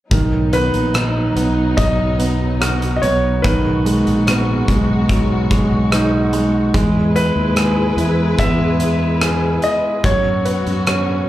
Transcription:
0.10 B1 D#3 F#3 B3 D#4, kick, closed hi-hat
0.53 B3 B4, closed hi-hat
0.74 A#1, closed hi-hat
0.94 D#4, cross-stick, closed hi-hat
1.36 B1 B3, closed hi-hat
1.77 B1 F#3 D#5, kick, closed hi-hat
2.19 B3, closed hi-hat
2.61 F#4, cross-stick, closed hi-hat
2.82 closed hi-hat
2.96 D#5
3.02 B1 B3 C#5, closed hi-hat
3.42 B1 D#3 G#3 B3 F#4 B4, kick, closed hi-hat
3.86 G#3, closed hi-hat
4.07 A#1, closed hi-hat
4.27 B3, cross-stick, closed hi-hat
4.68 B1 G#3, kick, closed hi-hat
5.09 B1 F#3, kick, closed hi-hat
5.51 G#3, kick, closed hi-hat
5.91 D#4, cross-stick, closed hi-hat
6.33 G#3, closed hi-hat
6.74 E2 G#3 E4 G#4 B4, kick, closed hi-hat
7.16 E4 B4, closed hi-hat
7.36 D#2
7.56 G#4, cross-stick, closed hi-hat
7.97 E2 E4, closed hi-hat
8.39 E2 B3 E5, kick, closed hi-hat
8.80 E4, closed hi-hat
9.21 G#4, cross-stick, closed hi-hat
9.62 E4 D#5, closed hi-hat
10.04 F#2 F#3 B3 C#4 F#4 C#5, kick, closed hi-hat
10.45 B4, closed hi-hat
10.67 F#2, closed hi-hat
10.87 C#4, cross-stick, closed hi-hat

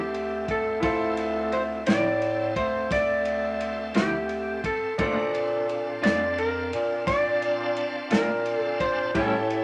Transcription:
Already playing: D2 C4 G4 A4 C5
0.14 ride
0.48 A4, kick, ride
0.80 D2 C4 E4 F4 A4 C5, kick, ride
1.17 ride
1.52 C5, ride
1.86 A2 D3 F3 C4 E4 D5, snare, ride
2.22 ride
2.56 D2 C5, kick, ride
2.91 D2 D5, kick, snare, ride
3.25 ride
3.61 ride
3.94 D2 D3 F3 C4 E4 G4, snare, ride
4.29 ride
4.64 A4, kick, ride
4.98 A#2 D#3 A3 A#3 D4 F4 F#4 A4 C5 A5, kick, ride
5.33 C4 D4 F4 A5, ride
5.69 ride
6.02 F2 A#2 A3 D4 F4 D5, snare, ride
6.38 A#4, ride
6.73 A#2, ride
7.07 A#2 D5, kick, snare, ride
7.42 ride
7.77 ride
8.11 A#2 A3 D4 F4 A#4, snare, ride
8.46 ride
8.57 A4
8.80 C5, kick, ride
9.14 A2 G3 C#4 E4 G4 A4, kick, ride
9.50 ride

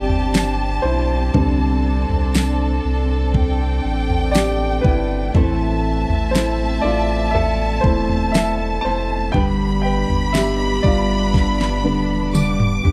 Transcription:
Already playing: G1 D3 G3 C4 D4 G4 D5 E5 A5
0.09 floor tom
0.34 snare, tambourine
0.82 B1 E4 C5
1.34 C2 D3 G3 C4 A4, kick, floor tom
2.09 C2, floor tom
2.34 snare, tambourine
2.85 C2
3.34 G5, kick, floor tom
3.85 A1
4.10 floor tom
4.31 G4 D5, tambourine
4.36 snare
4.81 G1 E4 B4, kick
5.33 A1 A2 E3 A3 C4 E4 A4 E5 A5, kick, floor tom
6.09 A1, floor tom
6.31 A3 C4 E4 C5
6.35 E4 A4, snare, tambourine
6.81 A1 E4 F4 A4 D5
6.86 A3 C4
7.31 A4 E5, floor tom
7.81 E1 E3 A3 C4 E4 C5, kick
8.09 floor tom
8.32 A3 C4 E4 A4 E5, snare, tambourine
8.37 A4
8.81 F1 A4 C5 A5
8.86 A3 C4 E4
9.32 G1 G2 D3 G3 B3 D4 B4 G5 B5, kick, floor tom
9.36 G4
9.82 B4 G5
10.09 G1, floor tom
10.33 G3 B3 D4 G4 E5, snare, tambourine
10.37 G4
10.83 G1 B3 D4 F4 G4 D5, kick
10.87 G3
11.34 kick, snare
11.61 snare
11.84 E1 D3 G3 B3
12.33 G3 B3 D4 G4 D6, mid tom, tambourine
12.60 mid tom
12.84 B1 G3 B3 D4 G4, floor tom

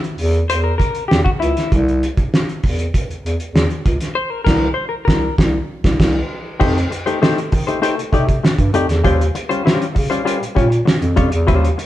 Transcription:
0.04 closed hi-hat
0.18 E2, open hi-hat
0.34 closed hi-hat
0.50 E2 C5, closed hi-hat
0.64 A#4
0.78 A#4, kick, closed hi-hat
0.95 closed hi-hat
1.08 E2 G4, snare
1.24 F#4, kick
1.40 C#2 E4, closed hi-hat
1.57 snare, closed hi-hat
1.72 C2, kick, closed hi-hat
1.88 closed hi-hat
2.03 closed hi-hat
2.17 kick, closed hi-hat
2.34 snare
2.49 closed hi-hat
2.63 E2, kick, open hi-hat
2.79 closed hi-hat
2.94 kick, closed hi-hat
3.09 E2, closed hi-hat
3.24 E2, closed hi-hat
3.40 closed hi-hat
3.54 E2, snare
3.70 closed hi-hat
3.86 C#2, kick, closed hi-hat
4.01 snare, closed hi-hat
4.15 C5
4.30 A#4
4.45 C2 A#4, kick, snare, crash
4.74 C5
4.89 A#4
5.05 C2 A#4, kick, snare
5.38 C2, kick, snare
5.84 C2, kick, snare
6.00 C2, kick, snare, crash
6.60 F2 A3 D#4 G4 C5, kick, crash
6.78 closed hi-hat
6.90 muted clean electric guitar stroke, closed hi-hat
7.06 D#3 A3 D#4 G4 C5, closed hi-hat
7.22 A3 D#4 G4 C5, snare
7.38 D#3, closed hi-hat
7.52 D#3, muted clean electric guitar stroke, kick, open hi-hat
7.67 A3 D#4 G4 C5, closed hi-hat
7.82 A3 D#4 G4 C5, closed hi-hat
7.97 C3, muted clean electric guitar stroke, closed hi-hat
8.12 C3 A3 D#4 G4 D5, kick, closed hi-hat
8.28 muted clean electric guitar stroke, kick, closed hi-hat
8.44 muted clean electric guitar stroke, snare
8.59 G2, kick, closed hi-hat
8.74 F2 A3 D#4 G4 D5, closed hi-hat
8.89 E2, muted clean electric guitar stroke, snare, closed hi-hat
9.04 D#2 G3 C#4 F4 C5, kick, closed hi-hat
9.21 closed hi-hat
9.35 muted clean electric guitar stroke, closed hi-hat
9.49 C#3 G3 C#4 F4 C5, closed hi-hat
9.65 G3 C#4 F4 C5, snare
9.80 C#3, closed hi-hat
9.95 C#3, muted clean electric guitar stroke, kick, open hi-hat
10.10 G3 C#4 F4 C5, closed hi-hat
10.25 G3 C#4 F4 C5, closed hi-hat
10.40 A#2, muted clean electric guitar stroke, closed hi-hat
10.55 A#2 G3 C#4 F4 C#5, kick, closed hi-hat
10.70 muted clean electric guitar stroke, closed hi-hat
10.85 muted clean electric guitar stroke, snare
11.02 F2, closed hi-hat
11.16 F2 G3 C#4 F4 C#5, kick, closed hi-hat
11.31 E2, muted clean electric guitar stroke, closed hi-hat
11.47 D#2 G3 C#4 F4 C5, kick, closed hi-hat
11.65 closed hi-hat
11.78 muted clean electric guitar stroke, closed hi-hat

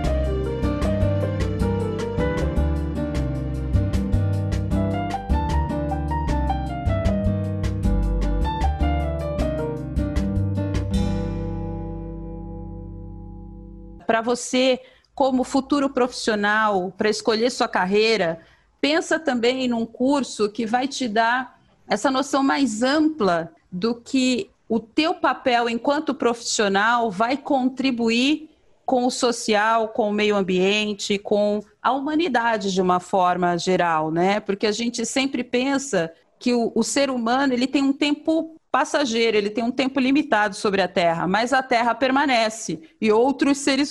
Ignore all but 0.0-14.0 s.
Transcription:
Already playing: D#3 A#3 D4 D5
0.04 C2 C3 A#3 C5 D#5, kick, cross-stick, closed hi-hat
0.24 G4, closed hi-hat
0.44 A#4, closed hi-hat
0.62 G2 D#3 A#3 D4 D5, kick, closed hi-hat
0.82 G2 D#5, kick, cross-stick, closed hi-hat
1.00 G2 D#3 A#3 D4 D5, closed hi-hat
1.20 C5, closed hi-hat
1.40 A4, kick, cross-stick, closed hi-hat
1.59 G1 G2 E3 A#3 D4 E4 G4 A#4, kick, closed hi-hat
1.80 A4, closed hi-hat
1.99 A#4, cross-stick, closed hi-hat
2.17 D2 E3 A#3 D4 B4, kick, closed hi-hat
2.37 D2 D3, kick, cross-stick, closed hi-hat
2.42 C5
2.56 D2 E3 A#3 D4, closed hi-hat
2.76 closed hi-hat
2.95 D#3 A#3 D4, closed hi-hat
3.15 C2 C3 C4 A#4, kick, cross-stick, closed hi-hat
3.35 closed hi-hat
3.54 closed hi-hat
3.73 G2 D#3 A#3 D4, kick, closed hi-hat
3.93 G2, kick, cross-stick, closed hi-hat
4.12 G2 D#3 A#3 D4, closed hi-hat
4.33 closed hi-hat
4.52 kick, cross-stick, closed hi-hat
4.70 G1 G2 E3 A#3 D4, kick, closed hi-hat
4.75 E5
4.91 F5, closed hi-hat
5.10 G5, cross-stick, closed hi-hat
5.29 D2 E3 A#3 D4 A5, kick, closed hi-hat
5.49 D2 D3, kick, cross-stick, closed hi-hat
5.53 A#5
5.69 D2 E3 A#3 D4 D5, closed hi-hat
5.89 G5, closed hi-hat
6.08 A#5, closed hi-hat
6.27 C2 C3 D#3 A#3 D4 A5, kick, cross-stick, closed hi-hat
6.47 G5, closed hi-hat
6.66 F5, closed hi-hat
6.85 G2 D#3 A#3 D4 E5, kick, closed hi-hat
7.05 G2 D#5, kick, cross-stick, closed hi-hat
7.24 G2 D#3 A#3, closed hi-hat
7.44 closed hi-hat
7.63 kick, cross-stick, closed hi-hat
7.83 G1 G2 E3 A#3 D4, kick, closed hi-hat
8.02 closed hi-hat
8.21 E3 A#3 D4, cross-stick, closed hi-hat
8.41 D2 A5, kick, closed hi-hat
8.60 D2 D3 G5, kick, cross-stick, closed hi-hat
8.79 D2 E3 A#3 D4 F5, closed hi-hat
9.00 E5, closed hi-hat
9.19 D5, closed hi-hat
9.38 C2 C3 D#3 A#3 D4 D#5, kick, cross-stick, closed hi-hat
9.58 A#4, closed hi-hat
9.77 closed hi-hat
9.96 G2 D#3 A#3 D4, kick, closed hi-hat
10.16 G2, kick, cross-stick, closed hi-hat
10.35 G2, closed hi-hat
10.55 D#3 A#3 D4, closed hi-hat
10.74 kick, cross-stick, closed hi-hat
10.91 G1 G2, kick, crash
10.97 E3
11.02 A#3
11.06 D4

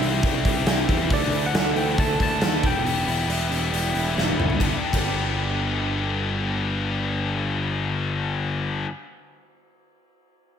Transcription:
Already playing: C3 G3 G4 E5
0.00 C2 E3 G3 C4 E4, open hi-hat
0.23 C2 G3, kick, open hi-hat
0.45 C2 G4, kick, open hi-hat
0.66 C2 C3 G3 C4 E4, snare, open hi-hat
0.70 E4
0.88 E2 E3 G3 C4 E4, kick, open hi-hat
1.10 D2 D3 E3 A3 E4 D5, kick, open hi-hat
1.22 snare
1.32 D2 E4, open hi-hat
1.46 F#5
1.53 D2 D3 E3 A3 E4, snare, open hi-hat
1.74 D2 D3 E3 A3 E4 G5, open hi-hat
1.97 D2 A3 A5, kick, open hi-hat
2.19 D2 E4 A5, kick, open hi-hat
2.40 D#2 D3 E3 A3 D4 E4, snare, open hi-hat
2.62 E1 E2 E3 G3 B3 E4, kick, open hi-hat
2.66 G5
2.84 E1 E2 E3 G3 B3 E4, open hi-hat
3.07 E1 E4, open hi-hat
3.28 E1 E3 G3 B3, open hi-hat
3.32 E4
3.50 E1 E3 G3 B3 E4, open hi-hat
3.72 E1 G3, open hi-hat
3.94 E1 E4, open hi-hat
4.15 E1 E3 G3 B3 E4, snare
4.28 high tom
4.36 G1 E3 G3 B3 E4, mid tom
4.50 floor tom
4.57 G1 G2 D3 G3 B3, kick, ride
4.62 B3 D4 G4
4.91 G1 G2 D3 G3 B3 D4, kick, ride
4.96 D4 G4

